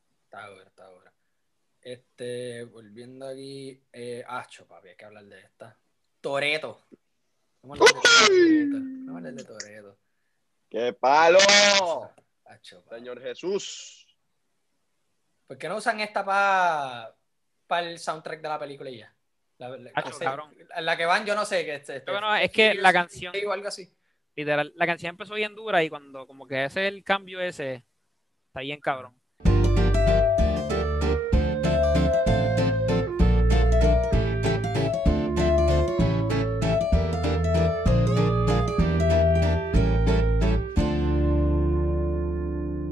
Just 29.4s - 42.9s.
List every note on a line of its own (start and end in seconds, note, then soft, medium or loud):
29.45 30.20 G1 medium
29.45 29.65 D3 medium
29.45 29.65 F3 medium
29.45 29.65 A#3 medium
29.45 29.65 D4 medium
29.45 29.79 F4 medium
29.45 29.65 G4 medium
29.45 29.65 A#4 medium
29.64 29.94 D5 loud
29.76 29.87 D3 medium
29.76 29.87 F3 medium
29.76 29.87 A#3 medium
29.76 29.87 D4 medium
29.76 29.87 G4 medium
29.76 30.44 G4 medium
29.94 30.23 E5 loud
30.07 30.18 D3 medium
30.07 30.18 F3 medium
30.07 30.19 A#3 medium
30.07 30.19 D4 medium
30.07 30.19 G4 medium
30.38 31.14 D2 medium
30.38 30.58 D3 medium
30.38 30.58 F3 medium
30.38 30.58 A#3 medium
30.38 30.59 D4 medium
30.38 30.59 G4 medium
30.38 30.56 D5 loud
30.56 30.70 C5 medium
30.69 30.80 D3 medium
30.69 30.81 F3 medium
30.69 30.81 A#3 medium
30.69 30.81 D4 medium
30.69 30.81 G4 loud
30.69 31.03 A4 loud
30.69 31.16 D5 medium
31.01 31.12 D3 medium
31.01 31.12 F3 medium
31.01 31.12 A#3 medium
31.01 31.12 D4 medium
31.01 31.12 G4 medium
31.01 31.32 A#4 loud
31.33 32.07 D2 medium
31.33 31.52 D3 medium
31.33 31.52 F3 medium
31.33 31.52 C4 medium
31.33 31.52 D4 medium
31.33 31.52 A4 medium
31.33 32.90 C5 loud
31.63 31.74 D3 medium
31.63 31.74 F3 medium
31.63 31.74 C4 medium
31.63 31.75 D4 medium
31.63 31.75 A4 medium
31.63 31.83 E5 medium
31.83 31.96 D5 medium
31.95 32.05 D3 medium
31.95 32.05 F3 medium
31.95 32.06 C4 medium
31.95 32.05 D4 medium
31.95 32.06 A4 medium
31.95 32.12 E5 medium
32.13 32.18 E5 medium
32.26 33.01 A1 medium
32.26 32.45 D3 medium
32.26 32.46 F3 medium
32.26 32.46 C4 medium
32.26 32.46 D4 medium
32.26 32.46 A4 medium
32.26 32.55 F5 loud
32.57 32.68 D3 medium
32.57 32.68 F3 medium
32.57 32.68 C4 loud
32.57 32.68 D4 medium
32.57 32.68 A4 medium
32.57 33.03 C5 medium
32.88 32.99 D3 medium
32.88 32.99 F3 medium
32.88 32.99 C4 medium
32.88 32.99 D4 medium
32.88 33.09 A4 medium
32.88 32.99 A4 medium
33.07 33.22 F4 medium
33.19 33.94 A#1 medium
33.19 33.39 D3 medium
33.19 33.39 F3 medium
33.19 33.39 A#3 medium
33.19 33.39 D4 medium
33.19 33.39 A4 medium
33.19 33.83 A4 loud
33.50 33.61 D3 medium
33.50 33.61 F3 medium
33.50 33.61 A#3 medium
33.50 33.61 D4 medium
33.50 33.61 A4 medium
33.50 33.70 F5 loud
33.72 33.82 E5 medium
33.81 33.92 D3 medium
33.81 33.92 F3 medium
33.81 33.92 A#3 medium
33.81 33.92 D4 medium
33.81 33.92 A4 medium
33.81 34.13 A#4 medium
33.81 34.01 D5 medium
34.03 34.13 A#4 medium
34.12 34.87 A1 medium
34.12 34.32 C#3 medium
34.12 34.32 E3 medium
34.12 34.32 G3 medium
34.12 34.32 A3 medium
34.12 34.32 C#4 medium
34.12 34.32 E4 medium
34.12 34.79 G4 medium
34.12 34.33 G4 medium
34.12 34.32 A4 medium
34.43 34.54 C#3 medium
34.43 34.54 E3 medium
34.43 34.54 G3 medium
34.43 34.55 A3 medium
34.43 34.54 C#4 medium
34.43 34.54 E4 medium
34.43 34.55 G4 medium
34.43 34.54 A4 medium
34.43 34.51 G5 medium
34.64 34.76 F5 medium
34.74 34.85 C#3 medium
34.74 34.85 E3 medium
34.74 34.85 G3 medium
34.74 34.86 A3 medium
34.74 34.85 C#4 medium
34.74 34.86 E4 medium
34.74 34.86 G4 medium
34.74 34.86 A4 medium
34.74 34.93 E5 medium
34.93 35.05 C#5 medium
35.06 35.80 D2 medium
35.06 35.25 D3 medium
35.06 35.25 F3 medium
35.06 35.25 C4 medium
35.06 35.26 D4 medium
35.06 36.00 F4 medium
35.06 35.26 A4 medium
35.36 35.47 D3 medium
35.36 35.47 F3 medium
35.36 35.48 C4 loud
35.36 35.48 D4 medium
35.36 35.48 A4 loud
35.36 35.57 E5 loud
35.58 35.70 D5 medium
35.68 35.78 D3 medium
35.68 35.78 F3 medium
35.68 35.78 C4 medium
35.68 35.79 D4 medium
35.68 35.79 A4 medium
35.68 35.87 C5 medium
35.88 36.58 C#5 medium
35.99 36.74 A1 medium
35.99 36.19 C#3 medium
35.99 36.19 E3 medium
35.99 36.19 G3 medium
35.99 36.19 A3 medium
35.99 36.19 C#4 medium
35.99 36.32 E4 medium
35.99 36.19 E4 medium
35.99 36.19 G4 medium
35.99 36.19 A4 medium
36.30 36.40 C#3 medium
36.30 36.41 E3 medium
36.30 36.41 G3 medium
36.30 36.41 A3 medium
36.30 36.41 C#4 medium
36.30 36.41 E4 medium
36.30 36.41 G4 loud
36.30 36.79 A4 medium
36.30 36.41 A4 medium
36.61 36.72 C#3 medium
36.61 36.72 E3 medium
36.61 36.72 G3 medium
36.61 36.72 A3 medium
36.61 36.73 C#4 medium
36.61 36.73 E4 medium
36.61 36.73 G4 medium
36.61 36.73 A4 medium
36.61 36.79 E5 medium
36.81 37.12 D5 medium
36.92 37.67 E2 medium
36.92 37.12 E3 medium
36.92 37.12 G3 medium
36.92 37.12 A#3 medium
36.92 37.12 D4 medium
36.92 37.12 E4 medium
36.92 37.12 G4 medium
36.92 37.88 A4 medium
36.92 37.12 A#4 medium
37.13 37.41 F5 medium
37.23 37.34 E3 medium
37.23 37.34 G3 medium
37.23 37.34 A#3 medium
37.23 37.34 D4 medium
37.23 37.34 E4 medium
37.23 37.34 G4 medium
37.23 37.34 A#4 medium
37.44 37.56 E5 medium
37.54 37.65 E3 medium
37.54 37.65 G3 medium
37.54 37.65 A#3 medium
37.54 37.65 D4 medium
37.54 37.65 E4 medium
37.54 37.65 G4 medium
37.54 37.65 A#4 medium
37.54 37.85 D5 medium
37.86 38.60 A#1 medium
37.86 38.05 D3 medium
37.86 38.05 F3 medium
37.86 38.05 G#3 medium
37.86 38.05 A#3 medium
37.86 38.05 D4 medium
37.86 38.05 F4 medium
37.86 38.82 G#4 medium
37.86 38.06 G#4 medium
37.86 38.06 A#4 medium
37.86 38.04 C5 medium
38.07 38.49 D5 medium
38.16 38.27 D3 medium
38.16 38.27 F3 medium
38.16 38.27 G#3 medium
38.16 38.27 A#3 medium
38.16 38.27 D4 medium
38.16 38.27 F4 medium
38.16 38.27 G#4 medium
38.16 38.28 A#4 medium
38.47 38.58 D3 medium
38.47 38.58 F3 medium
38.47 38.58 G#3 medium
38.47 38.58 A#3 medium
38.47 38.59 D4 medium
38.47 38.58 F4 medium
38.47 38.58 G#4 medium
38.47 38.59 A#4 medium
38.47 38.67 F5 medium
38.68 38.96 D5 medium
38.78 39.55 E2 medium
38.78 38.99 E3 medium
38.78 38.99 G3 medium
38.78 38.98 A#3 medium
38.78 38.99 D4 medium
38.78 38.99 E4 medium
38.78 38.99 G4 medium
38.78 39.76 G4 medium
38.78 38.99 A#4 medium
39.00 39.30 E5 medium
39.10 39.21 E3 medium
39.10 39.21 G3 medium
39.10 39.21 A#3 medium
39.10 39.21 D4 medium
39.10 39.21 E4 medium
39.10 39.21 G4 medium
39.10 39.21 A#4 medium
39.35 39.39 G5 medium
39.42 39.53 E3 medium
39.42 39.53 G3 medium
39.42 39.53 A#3 medium
39.42 39.53 D4 medium
39.42 39.53 E4 medium
39.42 39.53 G4 medium
39.42 39.53 A#4 medium
39.42 39.76 A5 medium
39.74 40.56 A1 medium
39.74 39.95 E3 medium
39.74 39.95 G3 medium
39.74 39.95 C#4 medium
39.74 39.95 E4 medium
39.74 39.95 A4 medium
39.74 40.07 A#4 medium
39.74 40.60 G5 medium
40.07 40.19 E3 medium
40.07 40.19 G3 medium
40.07 40.19 C#4 medium
40.07 40.19 E4 medium
40.07 40.19 A4 medium
40.07 40.44 A#4 medium
40.42 40.54 E3 medium
40.42 40.54 G3 medium
40.42 40.54 C#4 medium
40.42 40.54 E4 medium
40.42 40.77 G4 medium
40.42 40.54 A4 medium
40.76 42.92 D2 medium
40.76 42.92 D3 medium
40.76 42.92 F3 medium
40.76 42.92 C4 medium
40.76 42.92 D4 medium
40.76 42.92 F4 medium
40.76 42.92 A4 medium
40.80 42.92 D5 medium